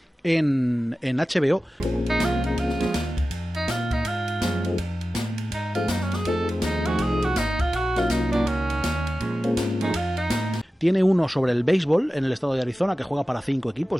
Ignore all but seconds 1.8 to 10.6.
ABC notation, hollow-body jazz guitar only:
X:1
M:4/4
L:1/8
Q:"Swing" 1/4=163
K:Bbm
V:1 name="Hollow-body jazz guitar"
z2 [F,A,D] z2 [F,A,D] z2 | z6 [F,A,D] z | z8 | z3 [F,=A,E^G]3 z2 |
z3 [E,B,DG]3 z2 | [F,A,D] z2 [F,=A,E_A] z4 |]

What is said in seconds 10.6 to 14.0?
Tiene uno sobre el béisbol en el estado de Arizona, que juega para cinco equipos